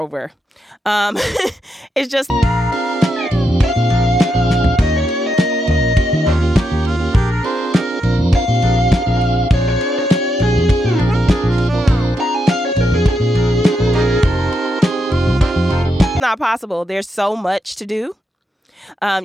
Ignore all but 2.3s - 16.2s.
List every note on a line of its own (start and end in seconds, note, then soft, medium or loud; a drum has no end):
2.30 2.43 A#3 medium
2.30 2.43 C#4 medium
2.30 2.43 F4 medium
2.30 2.44 A#4 loud
2.30 3.29 A#5 medium
2.43 2.67 A#1 medium
2.43 3.02 D4 medium
2.43 3.02 G#4 medium
2.43 3.02 A#4 medium
2.43 2.71 F5 loud
2.43 kick loud
2.43 ride medium
2.72 3.27 C4 medium
2.72 3.27 D4 medium
2.72 3.27 F4 medium
2.72 3.27 G#4 loud
2.72 3.44 F5 loud
2.72 ride medium
3.01 snare loud
3.01 ride medium
3.31 3.48 A#1 medium
3.31 3.72 C4 medium
3.31 3.72 D4 medium
3.31 3.73 F4 medium
3.31 3.73 G4 medium
3.31 ride medium
3.47 3.58 F2 medium
3.60 4.77 F5 medium
3.60 kick medium
3.60 ride medium
3.75 3.88 A#2 medium
3.75 4.30 C4 medium
3.75 4.30 D4 medium
3.75 4.30 F4 medium
3.75 4.31 G#4 medium
3.90 4.15 A#1 medium
3.90 4.05 D4 medium
3.90 4.05 G#4 medium
3.90 4.06 A#4 medium
3.90 ride medium
4.18 4.48 D4 medium
4.18 4.49 G#4 medium
4.18 4.49 C5 medium
4.18 snare loud
4.18 ride medium
4.34 4.71 A#1 medium
4.34 4.75 C4 medium
4.34 4.75 D4 medium
4.34 4.76 F4 medium
4.34 4.76 G#4 loud
4.50 snare medium
4.64 floor tom medium
4.78 5.03 D#2 medium
4.78 5.33 A#3 medium
4.78 5.33 C#4 medium
4.78 5.37 D#4 medium
4.78 5.34 F4 medium
4.78 5.38 G4 medium
4.78 5.34 G4 medium
4.78 5.38 C#5 medium
4.78 4.95 D#5 medium
4.78 kick loud
4.78 ride medium
4.78 splash medium
4.96 5.24 C#5 medium
5.08 ride medium
5.26 5.68 D#5 medium
5.38 5.93 A#3 medium
5.38 5.93 C#4 medium
5.38 5.93 F4 medium
5.38 5.94 A#4 medium
5.38 snare medium
5.38 ride medium
5.67 5.82 D#2 medium
5.67 6.27 D#5 medium
5.67 ride medium
5.82 5.94 A#1 medium
5.96 6.38 A#3 medium
5.96 6.38 C#4 medium
5.96 6.38 F4 medium
5.96 6.39 G4 medium
5.96 kick medium
5.96 ride medium
6.13 6.24 D#3 medium
6.25 6.51 D#2 medium
6.25 6.33 C4 medium
6.25 6.35 D4 medium
6.25 6.41 D#4 medium
6.25 6.58 F4 medium
6.25 6.41 G4 medium
6.25 6.41 C#5 medium
6.25 ride medium
6.41 6.96 A#3 medium
6.41 6.96 C#4 medium
6.41 6.96 F4 medium
6.41 6.97 G4 medium
6.56 6.86 D#4 medium
6.56 6.86 G4 medium
6.56 6.85 G4 medium
6.56 6.86 C#5 medium
6.56 kick medium
6.56 snare loud
6.56 ride medium
6.72 7.07 D#2 medium
6.85 7.15 F4 medium
6.85 ride medium
6.99 7.15 A#3 medium
6.99 7.15 C#4 medium
6.99 7.15 F4 medium
6.99 7.15 G4 medium
7.13 7.39 A#1 medium
7.13 7.73 D4 medium
7.13 7.32 G4 medium
7.13 7.74 G#4 medium
7.13 7.74 A#4 loud
7.13 kick loud
7.13 ride medium
7.31 7.44 A#4 medium
7.43 7.99 C4 medium
7.43 7.99 D4 medium
7.43 7.99 F4 medium
7.43 7.99 G#4 medium
7.43 7.73 C5 medium
7.43 ride medium
7.74 7.80 D#4 medium
7.74 7.80 G4 medium
7.74 8.17 A#4 medium
7.74 snare loud
7.74 ride medium
8.03 8.20 A#1 medium
8.03 8.45 C4 medium
8.03 8.45 D4 medium
8.03 8.45 F4 medium
8.03 8.45 A#4 loud
8.03 ride medium
8.19 8.31 F2 medium
8.33 9.49 F5 medium
8.33 kick medium
8.33 ride medium
8.48 8.60 A#2 medium
8.48 9.03 C4 medium
8.48 9.03 D4 medium
8.48 9.03 F4 medium
8.48 9.03 G4 medium
8.62 8.87 A#1 medium
8.62 8.78 D4 medium
8.62 8.78 G#4 medium
8.62 8.78 A#4 medium
8.62 ride medium
8.92 9.22 D4 medium
8.92 9.22 G#4 medium
8.92 9.22 A#4 medium
8.92 kick medium
8.92 snare loud
8.92 ride medium
9.06 9.43 A#1 medium
9.06 9.48 C4 loud
9.06 9.48 D4 loud
9.06 9.48 F4 medium
9.06 9.48 G#4 loud
9.21 ride medium
9.50 9.75 A#1 medium
9.50 10.06 C4 medium
9.50 10.10 D4 medium
9.50 10.06 D4 medium
9.50 10.06 F4 medium
9.50 10.10 G#4 medium
9.50 10.07 G#4 medium
9.50 10.11 C5 medium
9.50 9.67 C#5 medium
9.50 kick loud
9.50 ride medium
9.69 9.96 C#5 medium
9.81 ride medium
9.99 10.40 C#5 medium
10.10 10.65 C4 medium
10.10 10.65 D4 medium
10.10 10.65 F4 medium
10.10 10.66 G4 medium
10.10 snare loud
10.10 ride medium
10.40 10.57 A#1 medium
10.40 10.99 G#4 medium
10.40 ride medium
10.56 10.67 F2 medium
10.68 11.10 C4 medium
10.68 11.10 D4 medium
10.68 11.11 F4 medium
10.68 11.11 G#4 medium
10.68 kick medium
10.68 ride medium
10.84 10.96 A#2 medium
10.98 11.24 A#1 medium
10.98 11.14 D4 medium
10.98 11.14 G#4 medium
10.98 11.14 A#4 medium
10.98 ride medium
11.10 11.68 C4 medium
11.10 11.28 A#4 loud
11.14 11.69 D4 medium
11.14 11.69 F4 medium
11.14 11.69 G#4 medium
11.28 11.58 D4 medium
11.28 11.48 G#4 medium
11.28 11.59 G#4 medium
11.28 11.59 A#4 medium
11.28 kick medium
11.28 snare loud
11.28 ride medium
11.44 11.80 A#1 medium
11.49 11.68 F4 medium
11.58 ride medium
11.69 12.14 C4 medium
11.69 12.02 D4 medium
11.73 12.14 D4 medium
11.73 12.14 F4 medium
11.73 12.15 A#4 loud
11.87 12.12 A#1 medium
11.87 12.47 D4 medium
11.87 12.47 G#4 medium
11.87 12.47 C5 medium
11.87 kick loud
11.87 ride medium
12.17 12.72 C4 medium
12.17 12.72 D4 medium
12.17 12.72 F4 medium
12.17 12.72 G#4 medium
12.17 12.34 A#5 medium
12.17 ride medium
12.34 12.47 G#5 medium
12.47 12.62 F5 medium
12.47 snare loud
12.47 ride medium
12.65 12.80 C#5 medium
12.75 12.92 A#1 medium
12.75 13.17 C4 medium
12.75 13.17 D4 medium
12.75 13.17 F4 medium
12.75 13.18 G#4 medium
12.75 ride medium
12.80 12.93 A#4 medium
12.91 13.03 F2 medium
12.91 13.07 G#4 medium
13.06 14.22 G#4 medium
13.06 kick medium
13.06 ride medium
13.20 13.32 A#2 medium
13.20 13.75 C4 medium
13.20 13.75 D4 medium
13.20 13.75 F4 medium
13.20 13.76 G#4 medium
13.35 13.59 A#1 medium
13.35 13.50 D4 medium
13.35 13.50 G#4 medium
13.35 13.50 A#4 medium
13.35 ride medium
13.64 13.94 D4 medium
13.64 13.95 G#4 medium
13.64 13.95 C5 medium
13.64 snare loud
13.64 ride medium
13.78 14.16 A#1 medium
13.78 14.20 C4 medium
13.78 14.20 D4 medium
13.78 14.20 F4 medium
13.78 14.21 A#4 loud
13.93 14.01 D#4 medium
13.93 14.02 G4 medium
13.93 14.80 A#4 loud
13.93 ride medium
14.23 14.48 F1 medium
14.23 14.78 C4 loud
14.23 14.82 D#4 medium
14.23 14.79 D#4 medium
14.23 14.83 F4 medium
14.23 14.79 G4 medium
14.23 14.79 C5 loud
14.23 14.83 A5 medium
14.23 kick loud
14.23 ride medium
14.52 ride medium
14.82 15.37 C4 medium
14.82 15.37 D#4 medium
14.82 15.37 G4 medium
14.82 15.13 G#4 medium
14.82 15.37 C5 loud
14.82 snare loud
14.82 ride medium
15.12 15.28 F1 medium
15.12 15.40 F4 medium
15.12 ride medium
15.27 15.39 C2 medium
15.41 15.82 C4 medium
15.41 15.49 C4 medium
15.41 15.49 D4 medium
15.41 15.82 D#4 medium
15.41 15.84 F4 loud
15.41 15.83 G4 medium
15.41 15.83 C5 loud
15.41 kick medium
15.41 ride medium
15.56 15.68 F2 medium
15.70 15.95 F1 medium
15.70 15.86 D#4 medium
15.70 15.86 F4 medium
15.70 15.86 A4 loud
15.70 ride medium
15.85 16.20 C4 medium
15.85 16.20 D#4 medium
15.85 16.20 G4 medium
15.85 16.20 A4 medium
15.99 16.20 D#4 medium
15.99 16.20 F4 medium
15.99 16.20 A4 medium
15.99 16.16 G#5 medium
15.99 kick medium
15.99 snare loud
15.99 ride medium
16.15 16.20 F1 medium
16.15 16.20 F5 medium